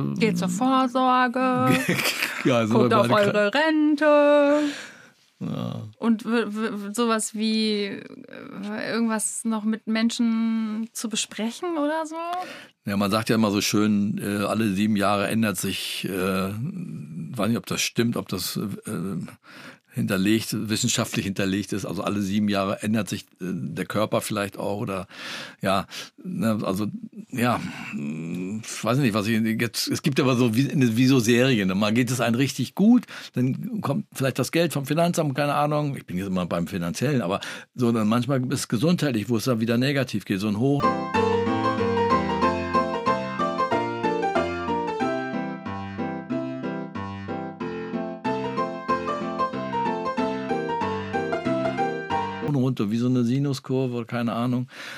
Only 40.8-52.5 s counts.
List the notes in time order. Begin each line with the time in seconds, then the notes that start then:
40.83 E3 G3 C4 C5 C6
41.14 G2 A#3 A4 A5
41.32 A#4 A#5
41.46 A2 C4
41.64 C5 C6
41.78 G2 A#3
41.97 A#4 A#5
42.10 E2 G3 C5 C6
42.29 A#4 A#5
42.42 F2 A3 C5 A5 C6
42.74 F3 A3 C4 C5 C6
42.93 A#4 A#5
43.06 C2 C5 A5 C6
43.39 F3 A3 C4 D5 D6
43.58 C5 C6
43.71 A#2 D4 A#4 F5 A#5
44.03 F3 A#3 D4 A4 A5
44.22 G4 G5
44.35 F2 F4 D5 F5
44.68 F3 A#3 D4 A#4 A#5
44.87 A4 A5
45.00 C3 E4 G4 E5 G5
45.33 E3 G3 C4
45.66 G2
45.98 E3 G3 C4
46.30 C3 E4
46.63 E3 G3 C4
46.95 G2
47.28 E3 G3 C4
47.60 F1 F2
47.93 F3 A3 C4
48.25 C2 C3 A4 A5
48.44 A#4 A#5
48.57 F3 A3 C4 C5 C6
48.88 F1 F2 C5 C6
49.08 D5 D6
49.21 F3 A3 C4
49.39 C5 C6
49.53 C2 C3
49.73 A#4 A#5
49.85 F3 A3 C4 A4 A5
50.05 C5 C6
50.17 C2 C3 A4 E5 A5
50.49 E3 A#3 C4 G4 G5
50.69 A#4 A#5
50.81 G1 G2 A4 A5
51.13 E3 A#3 C4 G4 G5
51.32 F4 F5
51.45 C2 C3 E4 E5
51.65 F4 F5
51.78 E3 A#3 C4 G4 G5
52.10 G1 G2 A#4 G5 A#5
52.42 E3 A#3 C4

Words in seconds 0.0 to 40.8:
Geht zur Vorsorge. ja, guckt auf eure Rente. Ja. Und sowas wie äh, irgendwas noch mit Menschen zu besprechen oder so? Ja, man sagt ja immer so schön, äh, alle sieben Jahre ändert sich, äh, weiß nicht, ob das stimmt, ob das äh, hinterlegt, wissenschaftlich hinterlegt ist. Also alle sieben Jahre ändert sich äh, der Körper vielleicht auch oder ja, ne, also ja, ich weiß nicht, was ich jetzt, es gibt aber so wie, wie so Serien, mal geht es einem richtig gut, dann kommt vielleicht das Geld vom Finanzamt, keine Ahnung, ich bin jetzt immer beim Finanziellen, aber so dann manchmal ist es gesundheitlich, wo es dann wieder negativ geht, so ein Hoch